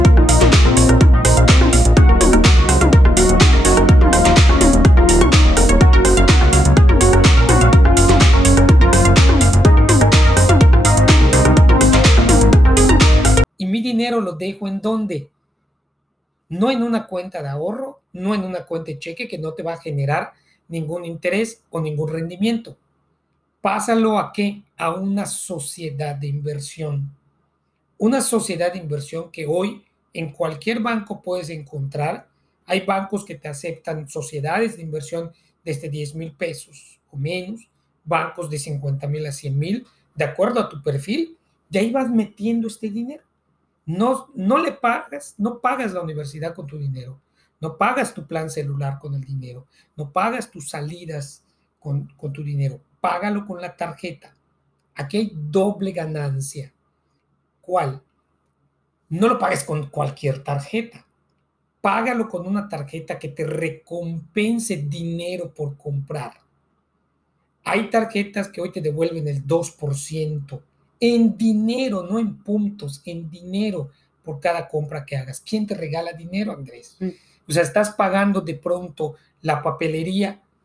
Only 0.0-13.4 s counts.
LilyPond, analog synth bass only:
\new Staff \with { instrumentName = "Analog synth bass" } { \clef bass \time 4/4 \key ees \dorian \tempo 4 = 125 r16 bes,,16 bes,,16 bes,,16 r16 bes,,16 bes,,16 bes,,16 r16 bes,,16 bes,,16 bes,,16 r16 bes,,16 bes,,16 bes,,16 | r16 ees,,16 ees,,16 ees,,16 r16 des,16 des,16 des,16 r16 ees,,16 ees,,16 ees,,16 r16 ges,,16 ges,,16 ges,,16 | r16 ees,,16 ees,,16 ees,,16 r16 ees,,16 ees,,16 ees,,16 r16 ees,,16 ees,,16 des,16 r16 ees,,16 f,,16 ees,,16 | r16 ges,,16 ges,,16 ges,,16 r16 des,16 des,16 des,16 r16 ges,,16 ges,,16 ges,,16 r16 bes,,16 bes,,16 bes,,16 |
r16 ges,,16 ges,,16 ges,,16 r16 ges,,16 ges,,16 ges,,16 r16 ges,,16 ges,,16 ges,,16 r16 ges,,16 ges,,16 ges,,16 | r16 aes,,16 aes,,16 aes,,16 r16 ges,,16 ges,,16 ges,,16 r16 aes,,16 aes,,16 aes,,16 r16 c,16 c,16 c,16 | r16 aes,,16 aes,,16 aes,,16 r16 aes,,16 aes,,16 aes,,16 r16 ges,,16 ges,,16 ges,,16 r16 aes,,16 aes,,16 aes,,16 | }